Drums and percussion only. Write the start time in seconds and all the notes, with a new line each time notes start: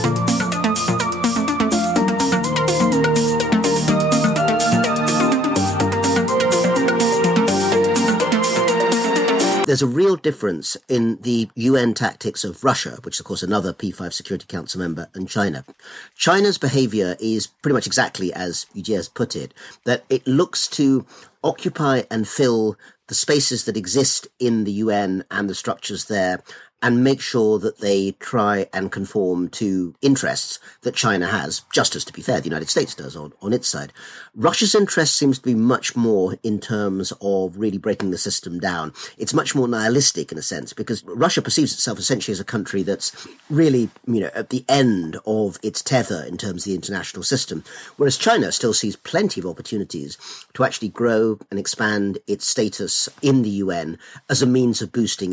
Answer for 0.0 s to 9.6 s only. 0.04 closed hi-hat, shaker
0.16 closed hi-hat
0.28 open hi-hat, high conga, shaker
0.40 closed hi-hat, low conga, high woodblock, shaker
0.52 closed hi-hat, shaker
0.64 closed hi-hat
0.76 open hi-hat, shaker
0.88 low conga, shaker
0.99 closed hi-hat, shaker
1.12 closed hi-hat
1.24 open hi-hat, shaker
1.36 closed hi-hat, high conga, shaker
1.48 closed hi-hat, shaker
1.60 closed hi-hat, high conga
1.72 open hi-hat, shaker
1.84 closed hi-hat, shaker
1.95 closed hi-hat, shaker
2.08 closed hi-hat
2.20 open hi-hat, high conga, shaker
2.31 closed hi-hat, low conga, high woodblock, shaker
2.44 closed hi-hat, shaker
2.56 closed hi-hat
2.68 open hi-hat, shaker
2.80 closed hi-hat, low conga, shaker
2.92 closed hi-hat, high conga, shaker
3.04 closed hi-hat, high woodblock
3.16 open hi-hat, shaker
3.28 closed hi-hat, shaker
3.40 closed hi-hat, shaker
3.52 closed hi-hat, high conga, low conga
3.64 open hi-hat, shaker
3.76 open hi-hat, shaker
3.88 closed hi-hat, shaker
4.00 closed hi-hat
4.12 open hi-hat, high conga, shaker
4.24 closed hi-hat, low conga, high woodblock, shaker
4.36 closed hi-hat, shaker
4.48 closed hi-hat
4.60 open hi-hat, shaker
4.72 closed hi-hat, low conga, shaker
4.84 closed hi-hat, shaker
4.96 closed hi-hat
5.08 open hi-hat, shaker
5.20 high conga, shaker
5.31 closed hi-hat, shaker
5.44 closed hi-hat, high conga
5.56 open hi-hat, shaker
5.67 closed hi-hat, shaker
5.80 closed hi-hat, shaker
5.92 closed hi-hat
6.04 open hi-hat, high bongo, high conga, shaker
6.16 closed hi-hat, low conga, high woodblock, shaker
6.28 closed hi-hat, shaker
6.40 closed hi-hat
6.52 open hi-hat, shaker
6.64 high bongo, low conga, shaker
6.76 closed hi-hat, high conga, shaker
6.88 closed hi-hat, high woodblock
7.00 open hi-hat, shaker
7.12 closed hi-hat, high bongo, shaker
7.24 closed hi-hat, shaker
7.36 closed hi-hat, high conga, low conga
7.48 open hi-hat, shaker
7.60 open hi-hat, shaker
7.72 closed hi-hat, high bongo, shaker
7.84 closed hi-hat
7.96 open hi-hat, high conga, shaker
8.08 closed hi-hat, low conga, high woodblock, shaker
8.20 closed hi-hat, high bongo, shaker
8.32 closed hi-hat
8.44 open hi-hat, shaker
8.56 closed hi-hat, low conga, shaker
8.68 closed hi-hat, shaker
8.80 closed hi-hat, high bongo
8.92 open hi-hat, shaker
9.04 closed hi-hat, high conga, shaker
9.16 closed hi-hat, shaker
9.28 closed hi-hat, high bongo, high conga
9.40 open hi-hat, shaker
9.52 closed hi-hat, shaker